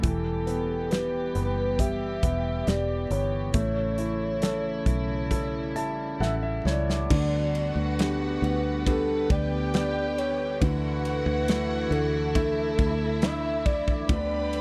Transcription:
Already playing: B3
0.03 E1 E3 G3 G4 A4, kick, closed hi-hat
0.47 B3, closed hi-hat
0.90 G4 B4, snare, closed hi-hat
1.35 F#1 B3, closed hi-hat
1.79 G4 E5, kick, closed hi-hat
2.23 E1 B3, kick, closed hi-hat
2.67 E1 G4 D5, snare, closed hi-hat
3.10 G1 B3 C#5, closed hi-hat
3.54 A1 C#3 A3 E4, kick, closed hi-hat
3.98 E4, closed hi-hat
4.42 A4, snare, closed hi-hat
4.86 B1 E4, kick, closed hi-hat
5.30 G3 A4, kick, closed hi-hat
5.76 A1 E4 A5, closed hi-hat
6.20 A1 A4 E5 F#5, snare
6.43 E5
6.65 C#2 E4 C#5 D5, snare
6.90 snare
7.10 D2 D3 G3 B3 F#4 B4 F#5, kick, crash
7.55 ride
7.75 D2
7.99 B3 D4 G4, snare, ride
8.42 D2, ride
8.87 B3 D4 G4 A4, kick, ride
9.29 D2 G4 D5 G5, kick, ride
9.74 B3 D4 G4, snare, ride
10.18 C#5, ride
10.61 D2 D3 E3 A3 E4 F#4 B4 F#5, kick, ride
11.05 ride
11.26 D2
11.48 A3 D4 E4, snare, ride
11.91 D2 A4, ride
12.35 A3 D4 E4 E5, kick, ride
12.79 D2, kick, ride
13.22 A3 D4 E4 E5, snare, ride
13.65 D5, kick, ride
13.88 kick
14.09 D2 D3 G3 B3 G4 B4 B5, kick, ride
14.53 ride

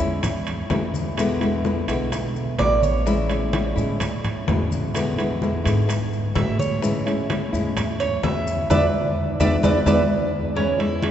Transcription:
0.00 E2 G#3 C#4 E4, high conga, maracas
0.23 muted nylon-string guitar stroke, high bongo, high conga, low conga, high timbale, maracas
0.47 high bongo, high conga, high timbale, maracas
0.70 E2 E3 G#3 C#4 E4, high bongo, low bongo, high conga, high timbale, low timbale, maracas
0.94 high bongo, high conga, maracas
1.17 B2 D3 G#3 B3 E4, high bongo, high conga, high timbale, maracas
1.41 D3 G#3 B3 E4, high bongo, high conga, high timbale, maracas
1.64 D3 G#3 B3 E4, high bongo, high conga, low timbale, maracas
1.88 B1 D3 G#3 B3 E4, high timbale, maracas
2.12 muted nylon-string guitar stroke, high bongo, high conga, high timbale, maracas
2.35 high conga, maracas
2.58 A1 D3 G#3 B3 E4 D5, high bongo, low bongo, high conga, high timbale, low timbale, maracas
2.82 C#5, high bongo, high conga, maracas
3.06 E3 G#3 C#4 E4, high bongo, high conga, maracas
3.29 G#3 C#4 E4, high bongo, high conga, high timbale, maracas
3.52 E3 G#3 C#4 E4, high bongo, high conga, high timbale, low timbale, maracas
3.75 A2 G#3 C#4 E4, high conga, maracas
4.00 muted nylon-string guitar stroke, high bongo, high conga, low conga, high timbale, maracas
4.24 high bongo, high conga, low conga, high timbale, maracas
4.47 E2 E3 G#3 C#4 E4, high bongo, low bongo, high conga, high timbale, low timbale, maracas
4.71 high bongo, high conga, maracas
4.94 B2 D3 G#3 B3 E4, high bongo, high conga, high timbale, maracas
5.18 D3 G#3 B3 E4, high bongo, high conga, high timbale, maracas
5.41 D3 G#3 B3 E4, high bongo, high conga, low timbale, maracas
5.64 G#2 D3 G#3 B3 E4, high timbale, maracas
5.88 muted nylon-string guitar stroke, high bongo, high conga, high timbale, maracas
6.12 high conga, maracas
6.34 A2 D3 G#3 B3 E4 E5, high bongo, low bongo, high conga, high timbale, low timbale, maracas
6.59 C#5, high bongo, high conga, maracas
6.82 E3 G#3 C#4 E4, high bongo, high conga, maracas
7.06 G#3 C#4 E4, high bongo, high conga, high timbale, maracas
7.29 E3 G#3 C#4 E4, high bongo, high conga, high timbale, low timbale, maracas
7.53 E2 G#3 C#4 E4, high conga, maracas
7.77 muted nylon-string guitar stroke, high bongo, high conga, low conga, high timbale, maracas
8.00 C#5, high bongo, high conga, high timbale, maracas
8.23 E2 E3 G#3 C#4 E4 E5, high bongo, low bongo, high conga, high timbale, low timbale, maracas
8.47 high bongo, maracas
8.70 E2 E3 G#3 B3 B4 D5 E5, high bongo, high conga, high timbale, maracas
9.39 E2 E3 G#3 B3 B4 D5 E5, high bongo, high conga, high timbale, maracas
9.63 E2 E3 G#3 B3 B4 D5 E5, high bongo, high conga, high timbale, maracas
9.86 E2 E3 G#3 B3 B4 D5 E5, high bongo, high conga, high timbale, maracas
10.55 E3 G#3 C#4 E4, high bongo, high conga
10.78 G#3 C#4 E4, high bongo, high conga, high timbale
11.02 E3 G#3 C#4 E4, high bongo, high conga, high timbale, low timbale

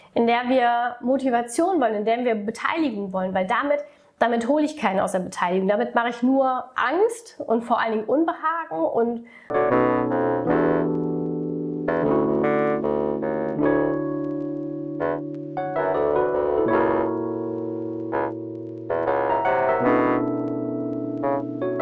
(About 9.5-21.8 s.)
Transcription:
Already playing: B2 B3 C#4 D4 E4 A4 B4 C#5 D5 E5 F#5
9.54 D3 F#4 C#5
9.69 B2 B3 C#4 D#4
9.74 A4
10.10 F2
10.45 E3 B3 D4
10.49 E2 F#4 G4
10.54 A4
11.88 E2
12.02 D2 D3 A3
12.06 C#4 E4
12.11 F#4
12.27 D2
12.43 D3
12.83 D2
13.22 D#2
13.56 D3 D4
13.60 D2 E4 F#4
13.65 C#5
15.00 E2
15.57 C#5 F#5
15.76 F#2 B4 E5
15.94 D2 A4 D5
16.16 F#4 B4
16.33 D2
16.58 E4 A4
16.66 A#2 C#5
16.70 C#2 E4 F#4
16.75 A#4
18.12 C#2
18.90 E2
19.06 C#2 C#5 F#5
19.30 E5 A#5
19.45 C3 C#5 F#5
19.69 A#4 E5
19.80 B2 B3 C#4
19.85 D4 E4 A4
21.23 C#3
21.62 F#4 C#5

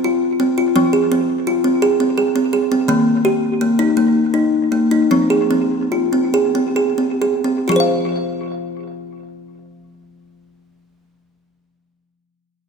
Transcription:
Already playing: F3
0.04 F4
0.40 C4
0.58 F4
0.76 F3 C4
0.93 G#4
1.12 C4
1.47 F4
1.64 C4
1.82 G#4
2.00 C4
2.18 G#4
2.36 C4
2.53 G#4
2.72 C4
2.88 D#3 A#3
3.25 G4
3.61 A#3
3.79 D#4
3.97 A#3
4.34 D#4
4.72 A#3
4.91 D#4
5.11 F3 C4
5.30 G#4
5.51 C4
5.92 F4
6.13 C4
6.34 G#4
6.55 C4
6.76 G#4
6.98 C4
7.22 G#4
7.44 C4
7.68 F3 F4
7.72 G#4
7.76 C5 F5

